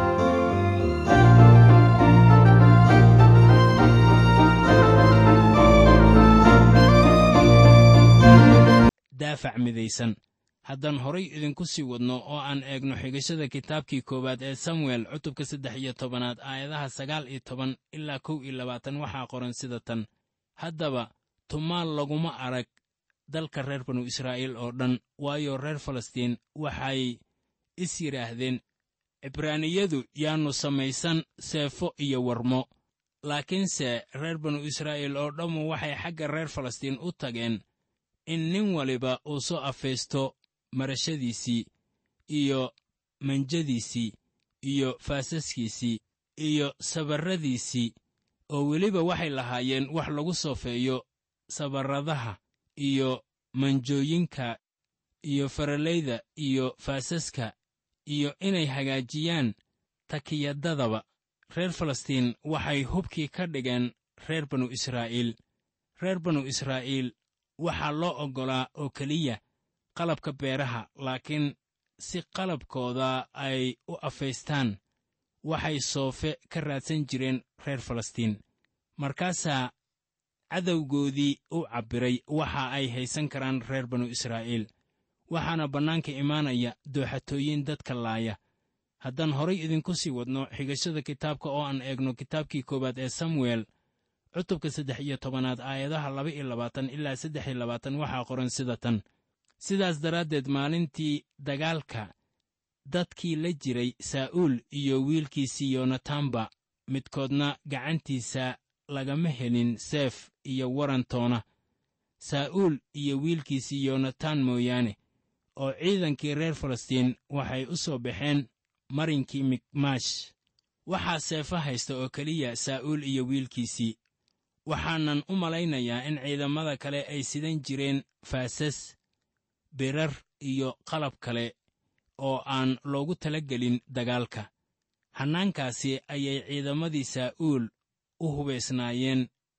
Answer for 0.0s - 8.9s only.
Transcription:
Already playing: harpsichord D#2 F4, cello section D#2, violin section C4 A#5, viola section F4, oboe F4
0.18 cello section F2, harpsichord F2 A3 C4 F4, viola section F4, violin section D6
0.49 cello section G2, harpsichord G2, violin section D#6
0.79 cello section D#2, harpsichord D#2, violin section F6
1.05 harpsichord A#3 D4 F4, viola section D4, oboe G4, violin section G5
1.09 double bass section A#1, cello section A#2, harpsichord A#2, violin section F4
1.24 oboe F4, violin section F5
1.38 viola section D4, violin section F4 A5, oboe A4
1.54 oboe G4, violin section G5
1.67 viola section D4, violin section F4 F5, oboe F4
1.98 double bass section A#1, harpsichord A#2, cello section A#2, viola section D4, violin section F4 A#5, oboe A#4
2.28 viola section D4, violin section F4 A5, oboe A4
2.45 oboe G4, violin section G5
2.59 viola section D4, violin section F4 F5, oboe F4
2.85 harpsichord A#3 D#4 G4, violin section G5
2.89 double bass section A#1, harpsichord A#2, cello section A#2, viola section D#4, violin section G4, oboe G4
3.19 viola section D#4, violin section G4 A5, oboe A4
3.34 oboe A#4, violin section A#5
3.49 viola section D#4, violin section G4 C6, oboe C5
3.78 double bass section A#1, harpsichord A#2, cello section A#2, viola section D#4, violin section G4 A#5, oboe A#4
4.08 viola section D#4, violin section G4
4.38 viola section D#4, violin section G4
4.63 harpsichord C4 D#4 F4
4.67 double bass section A1, harpsichord A2, cello section A2, viola section D#4, violin section F4 C6, oboe C5
4.82 oboe A4, violin section A5
4.97 viola section D#4, violin section F4 C6, oboe C5
5.11 oboe A#4, violin section A#5
5.26 viola section D#4, violin section F4 A5, oboe A4
5.55 double bass section A1, harpsichord A2, cello section A2, viola section D#4, violin section F4 D6, oboe D5
5.86 viola section D#4, violin section F4 C6, oboe C5
6.00 oboe A#4, violin section A#5
6.15 viola section D#4, violin section F4 A5, oboe A4
6.41 harpsichord A#3 D4 F4, oboe A#4
6.45 double bass section A#1, cello section A#2, harpsichord A#2, viola section D4, violin section F4 A#5
6.73 viola section D4, violin section F4 C6, oboe C5
6.88 oboe D5, violin section D6
7.03 viola section D4, violin section F4 D#6, oboe D#5
7.33 double bass section A#1, cello section A#2, harpsichord A#2, viola section D4, violin section F4 D6, oboe D5
7.64 viola section D4, violin section F4
7.94 viola section D4, violin section F4
8.18 harpsichord A#3 D4 F4, oboe C5
8.22 double bass section A#1, cello section A#2, harpsichord A#2, viola section A#3, violin section F4 C6
8.37 viola section D4, oboe A#4, violin section A#4 A#5
8.51 double bass section A#1, cello section A#2, harpsichord A#2, viola section A#3, violin section F4 D6, oboe D5
8.66 viola section D4, violin section A#4 C6, oboe C5
8.79 double bass section A#1, cello section A#2, harpsichord A#2, viola section A#3, violin section F4 A#5, oboe A#4

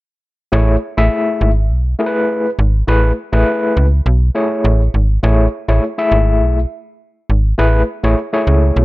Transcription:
0.52 fm bass A1, tine electric piano A3 E4 G#4 C#5
0.97 fm bass A1, tine electric piano A3 E4 G#4 E5
1.41 fm bass G#1
1.70 fm bass B1
1.99 tine electric piano A3 E4 G#4 A#4
2.06 tine electric piano B4
2.59 fm bass G#1
2.88 fm bass A1, tine electric piano A3 E4 G#4 B4
3.33 fm bass A1, tine electric piano A3 E4 G#4 B4
3.77 fm bass C#2
4.06 fm bass B1
4.35 tine electric piano A3 E4 G#4 C#5
4.65 fm bass A1
4.94 fm bass G#1
5.23 fm bass A1, tine electric piano A3 E4 G#4 C#5
5.68 fm bass A1, tine electric piano A3 E4 G#4 C#5
5.98 tine electric piano A3 E4 G#4 E5
6.12 fm bass G#1
6.41 fm bass B1
7.30 fm bass G#1
7.58 fm bass A1, tine electric piano A3 E4 G#4 B4
8.04 fm bass A1, tine electric piano A3 E4 G#4 C#5
8.33 tine electric piano A3 E4 G#4 C#5
8.47 fm bass C#2
8.76 fm bass B1

